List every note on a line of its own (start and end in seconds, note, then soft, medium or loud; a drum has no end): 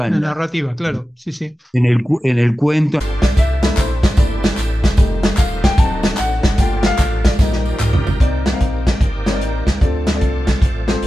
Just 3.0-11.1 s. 3.00 3.19 G1 loud
3.00 4.95 D3 medium
3.00 4.95 G3 medium
3.00 6.56 C4 medium
3.00 3.34 F4 medium
3.00 5.75 A4 medium
3.22 3.35 B1 medium
3.22 3.27 D5 medium
3.22 kick medium
3.22 snare loud
3.22 closed hi-hat medium
3.22 tambourine soft
3.37 3.71 C2 loud
3.37 4.97 E4 medium
3.37 3.79 E5 medium
3.37 kick medium
3.37 closed hi-hat medium
3.37 tambourine medium
3.62 3.86 A3 medium
3.62 3.86 A#3 medium
3.62 3.86 D4 medium
3.62 3.87 E4 medium
3.62 snare loud
3.62 closed hi-hat medium
3.62 tambourine medium
3.77 4.12 A#1 medium
3.77 4.19 C5 medium
3.77 kick medium
3.77 clap medium
3.77 closed hi-hat medium
3.77 tambourine medium
4.03 kick medium
4.03 snare loud
4.03 closed hi-hat medium
4.03 tambourine medium
4.17 4.52 G1 medium
4.17 4.41 A3 soft
4.17 4.41 A#3 soft
4.17 4.41 D4 soft
4.17 4.41 E4 medium
4.17 4.24 D5 medium
4.17 kick loud
4.17 closed hi-hat medium
4.17 tambourine medium
4.43 snare loud
4.43 closed hi-hat medium
4.43 tambourine medium
4.57 4.85 A1 loud
4.57 clap medium
4.57 closed hi-hat medium
4.57 tambourine medium
4.84 4.96 E1 medium
4.84 kick medium
4.84 snare medium
4.84 closed hi-hat medium
4.84 tambourine medium
4.97 5.32 F1 loud
4.97 5.78 D#3 medium
4.97 5.74 G3 medium
4.97 5.77 G3 medium
4.97 5.74 A3 soft
4.97 5.75 D#4 medium
4.97 5.78 F4 medium
4.97 kick loud
4.97 closed hi-hat medium
4.97 tambourine medium
5.23 snare loud
5.23 closed hi-hat medium
5.23 tambourine soft
5.37 5.72 D#1 medium
5.37 5.65 F5 medium
5.37 kick loud
5.37 clap medium
5.37 closed hi-hat medium
5.37 tambourine medium
5.64 5.79 G5 loud
5.64 kick medium
5.64 snare loud
5.64 closed hi-hat medium
5.64 tambourine medium
5.77 6.12 D1 medium
5.77 7.37 D3 medium
5.77 6.58 F#3 medium
5.77 6.08 F#3 medium
5.77 6.08 C4 soft
5.77 6.58 D#4 medium
5.77 6.09 D#4 medium
5.77 7.37 A4 medium
5.77 6.20 A5 loud
5.77 kick loud
5.77 closed hi-hat medium
5.77 tambourine medium
6.03 snare loud
6.03 closed hi-hat medium
6.03 tambourine medium
6.17 6.41 A1 medium
6.17 6.60 F#5 loud
6.17 clap medium
6.17 closed hi-hat medium
6.17 tambourine medium
6.43 6.56 F#1 loud
6.43 kick medium
6.43 snare loud
6.43 closed hi-hat medium
6.43 tambourine soft
6.58 6.93 G1 loud
6.58 8.18 F3 medium
6.58 8.18 G3 medium
6.58 7.36 A3 soft
6.58 7.36 A#3 soft
6.58 7.38 F4 medium
6.58 7.36 F4 medium
6.58 6.75 G5 medium
6.58 kick loud
6.58 closed hi-hat medium
6.58 tambourine medium
6.76 6.85 G5 medium
6.83 7.27 F5 loud
6.83 snare loud
6.83 closed hi-hat medium
6.83 tambourine medium
6.98 7.33 A1 loud
6.98 kick medium
6.98 clap loud
6.98 closed hi-hat medium
6.98 tambourine medium
7.25 7.31 D5 medium
7.25 kick medium
7.25 snare loud
7.25 closed hi-hat medium
7.25 tambourine medium
7.39 7.74 A#1 loud
7.39 8.19 D#3 medium
7.39 7.70 G3 medium
7.39 7.70 A#3 medium
7.39 7.71 D#4 medium
7.39 8.19 G4 medium
7.39 8.19 A#4 medium
7.39 7.78 D#5 medium
7.39 kick loud
7.39 snare medium
7.39 tambourine medium
7.53 snare medium
7.65 tambourine medium
7.80 8.02 C2 medium
7.80 clap medium
7.80 mid tom medium
7.80 tambourine medium
7.93 floor tom loud
8.06 8.18 G1 medium
8.06 floor tom medium
8.06 tambourine soft
8.20 8.54 C2 loud
8.20 8.82 C3 medium
8.20 9.80 D#3 medium
8.20 9.80 A#3 soft
8.20 8.44 C4 medium
8.20 11.06 C4 soft
8.20 8.44 D#4 medium
8.20 9.80 G4 medium
8.20 8.44 A#4 medium
8.20 11.06 D5 medium
8.20 8.45 D5 medium
8.20 kick medium
8.20 closed hi-hat medium
8.46 snare loud
8.46 closed hi-hat medium
8.52 8.95 C4 medium
8.52 8.96 D#4 medium
8.52 8.96 A#4 medium
8.52 8.96 F5 medium
8.60 8.95 A#1 medium
8.60 kick medium
8.60 closed hi-hat medium
8.87 kick medium
8.87 snare medium
8.87 closed hi-hat medium
9.01 9.42 G1 medium
9.01 kick loud
9.01 closed hi-hat medium
9.26 9.63 C4 medium
9.26 9.63 D#4 medium
9.26 9.64 A#4 medium
9.26 9.31 C#5 medium
9.26 snare medium
9.26 closed hi-hat medium
9.33 9.66 D5 medium
9.41 9.63 A1 medium
9.41 closed hi-hat medium
9.67 9.79 C#2 medium
9.67 kick medium
9.67 snare medium
9.67 closed hi-hat medium
9.81 10.23 D2 loud
9.81 10.44 D3 medium
9.81 11.06 F3 medium
9.81 11.06 A3 soft
9.81 10.05 C4 medium
9.81 10.05 F4 medium
9.81 10.05 A4 medium
9.81 11.06 A4 medium
9.81 10.05 D5 medium
9.81 kick loud
9.81 closed hi-hat medium
10.07 snare loud
10.07 closed hi-hat medium
10.14 10.57 C4 medium
10.14 10.57 F4 medium
10.14 10.57 A4 medium
10.14 10.58 D5 medium
10.21 10.56 C2 medium
10.21 kick medium
10.21 closed hi-hat medium
10.47 kick medium
10.47 snare medium
10.47 closed hi-hat medium
10.62 10.96 A1 medium
10.62 kick loud
10.62 closed hi-hat medium
10.87 11.06 C4 medium
10.87 11.06 F4 medium
10.87 11.06 A4 medium
10.87 11.06 C5 medium
10.87 snare medium
10.87 closed hi-hat medium
11.02 11.06 G1 medium
11.02 closed hi-hat medium